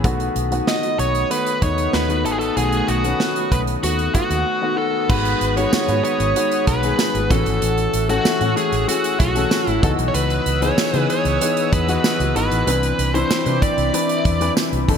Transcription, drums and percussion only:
0.04 kick, closed hi-hat
0.20 closed hi-hat
0.36 closed hi-hat
0.52 closed hi-hat
0.67 snare
0.83 closed hi-hat
0.99 closed hi-hat
1.15 closed hi-hat
1.31 closed hi-hat
1.46 closed hi-hat
1.62 kick, closed hi-hat
1.78 closed hi-hat
1.93 snare
2.10 closed hi-hat
2.26 closed hi-hat
2.41 closed hi-hat
2.57 closed hi-hat
2.72 closed hi-hat
2.88 closed hi-hat
3.04 closed hi-hat
3.20 snare
3.36 closed hi-hat
3.52 kick, closed hi-hat
3.67 closed hi-hat
3.83 closed hi-hat
3.99 closed hi-hat
4.15 kick, closed hi-hat
4.31 closed hi-hat
5.10 kick, crash
5.25 closed hi-hat
5.41 closed hi-hat
5.57 closed hi-hat
5.73 snare, tambourine
5.88 closed hi-hat
6.05 closed hi-hat
6.20 closed hi-hat
6.36 closed hi-hat
6.52 closed hi-hat
6.67 kick, closed hi-hat
6.83 closed hi-hat
6.99 snare, tambourine
7.15 closed hi-hat
7.31 kick, closed hi-hat
7.46 closed hi-hat
7.62 closed hi-hat
7.78 closed hi-hat
7.93 closed hi-hat
8.09 closed hi-hat
8.25 snare, tambourine
8.41 closed hi-hat
8.57 closed hi-hat
8.72 closed hi-hat
8.89 closed hi-hat
9.04 closed hi-hat
9.20 kick, closed hi-hat
9.36 closed hi-hat
9.51 snare, tambourine
9.67 closed hi-hat
9.83 kick, closed hi-hat
9.99 closed hi-hat
10.14 closed hi-hat
10.30 closed hi-hat
10.46 closed hi-hat
10.62 closed hi-hat
10.78 snare, tambourine
10.94 closed hi-hat
11.10 closed hi-hat
11.25 closed hi-hat
11.41 closed hi-hat
11.57 closed hi-hat
11.73 kick, closed hi-hat
11.89 closed hi-hat
12.04 snare, tambourine
12.20 closed hi-hat
12.36 closed hi-hat
12.51 closed hi-hat
12.67 closed hi-hat
12.83 closed hi-hat
12.99 closed hi-hat
13.15 closed hi-hat
13.31 snare, tambourine
13.46 closed hi-hat
13.62 kick, closed hi-hat
13.78 closed hi-hat
13.94 closed hi-hat
14.09 closed hi-hat
14.25 kick, closed hi-hat
14.41 closed hi-hat
14.57 snare, tambourine
14.73 closed hi-hat
14.88 kick, open hi-hat

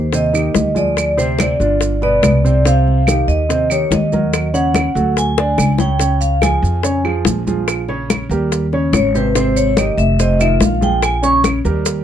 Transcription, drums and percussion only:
0.13 high bongo, high conga, maracas
0.34 high conga, claves, maracas
0.55 high bongo, low bongo, high conga, maracas
0.76 high conga, maracas
0.97 high bongo, high conga, claves, maracas
1.18 high bongo, high conga, maracas
1.39 high bongo, high conga, claves, maracas
1.60 high bongo, high conga, maracas
1.81 high bongo, high conga, maracas
2.02 high bongo, high conga
2.23 high bongo, low bongo, high conga, claves, maracas
2.46 maracas
2.65 high bongo, high conga, maracas
2.88 high conga
3.07 high bongo, high conga, claves, maracas
3.29 high conga, maracas
3.50 high bongo, high conga, maracas
3.70 high conga, claves, maracas
3.92 high bongo, low bongo, high conga, maracas
4.12 high conga, maracas
4.33 high bongo, high conga, claves, maracas
4.54 high bongo, high conga, maracas
4.74 high bongo, high conga, claves, maracas
4.96 high bongo, high conga, maracas
5.17 high bongo, high conga, maracas
5.38 high bongo, high conga
5.58 high bongo, high conga, claves, maracas
5.78 low bongo, high conga, maracas
6.00 high bongo, high conga, maracas
6.21 high conga, maracas
6.42 high bongo, high conga, claves, maracas
6.64 high conga, maracas
6.83 high bongo, high conga, maracas
7.05 high conga, claves
7.25 high bongo, low bongo, high conga, maracas
7.47 high conga, maracas
7.68 high bongo, high conga, claves, maracas
7.88 high bongo, high conga
8.10 high bongo, high conga, claves, maracas
8.31 high bongo, high conga, maracas
8.52 high bongo, high conga, maracas
8.73 high bongo, high conga
8.93 high bongo, low bongo, high conga, claves, maracas
9.15 maracas
9.35 high bongo, high conga, maracas
9.57 high conga, maracas
9.77 high bongo, high conga, claves, maracas
9.98 high conga, maracas
10.19 high bongo, high conga, maracas
10.39 high conga, claves, maracas
10.60 high bongo, low bongo, high conga, maracas
10.82 high conga, maracas
11.03 high bongo, high conga, claves, maracas
11.23 high bongo, high conga, maracas
11.44 high bongo, high conga, claves, maracas
11.65 high bongo, high conga, maracas
11.86 high bongo, high conga, maracas

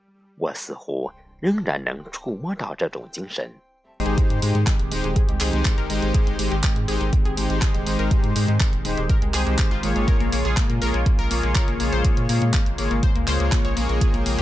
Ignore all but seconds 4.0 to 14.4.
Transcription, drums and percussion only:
4.06 closed hi-hat
4.18 kick, closed hi-hat
4.30 closed hi-hat
4.42 open hi-hat
4.55 closed hi-hat
4.67 kick, clap, closed hi-hat
4.80 closed hi-hat
4.92 open hi-hat
5.04 closed hi-hat
5.16 kick, closed hi-hat
5.29 closed hi-hat
5.40 clap, open hi-hat
5.53 closed hi-hat
5.65 kick, clap, closed hi-hat
5.78 closed hi-hat
5.90 open hi-hat
6.02 closed hi-hat
6.14 kick, closed hi-hat
6.27 closed hi-hat
6.39 open hi-hat
6.52 closed hi-hat
6.63 kick, clap, closed hi-hat
6.76 closed hi-hat
6.88 open hi-hat
7.01 closed hi-hat
7.13 kick, closed hi-hat
7.25 closed hi-hat
7.37 open hi-hat
7.50 closed hi-hat
7.62 kick, clap, closed hi-hat
7.75 closed hi-hat
7.87 open hi-hat
7.99 closed hi-hat
8.11 kick, closed hi-hat
8.24 closed hi-hat
8.36 open hi-hat
8.48 closed hi-hat
8.60 kick, clap, closed hi-hat
8.73 closed hi-hat
8.85 open hi-hat
8.97 closed hi-hat
9.10 kick, closed hi-hat
9.22 closed hi-hat
9.34 clap, open hi-hat
9.47 closed hi-hat
9.58 kick, clap, closed hi-hat
9.71 closed hi-hat
9.83 open hi-hat
9.96 closed hi-hat
10.08 kick, closed hi-hat
10.20 closed hi-hat
10.32 open hi-hat
10.45 closed hi-hat
10.57 kick, clap, closed hi-hat
10.70 closed hi-hat
10.82 open hi-hat
10.94 closed hi-hat
11.06 kick, closed hi-hat
11.19 closed hi-hat
11.31 open hi-hat
11.43 closed hi-hat
11.55 kick, clap, closed hi-hat
11.68 closed hi-hat
11.80 open hi-hat
11.93 closed hi-hat
12.05 kick, closed hi-hat
12.17 closed hi-hat
12.29 open hi-hat
12.42 closed hi-hat
12.54 kick, clap, closed hi-hat
12.66 closed hi-hat
12.78 open hi-hat
12.91 closed hi-hat
13.03 kick, closed hi-hat
13.16 closed hi-hat
13.27 clap, open hi-hat
13.40 closed hi-hat
13.52 kick, clap, closed hi-hat
13.65 closed hi-hat
13.77 open hi-hat
13.89 closed hi-hat
14.01 kick, closed hi-hat
14.14 closed hi-hat
14.26 open hi-hat

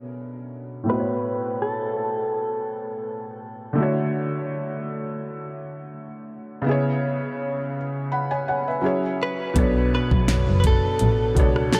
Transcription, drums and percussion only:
9.56 kick, closed hi-hat
10.11 kick
10.28 snare, closed hi-hat
10.64 kick, closed hi-hat
10.99 closed hi-hat
11.36 kick, closed hi-hat
11.56 cross-stick
11.73 snare, closed hi-hat

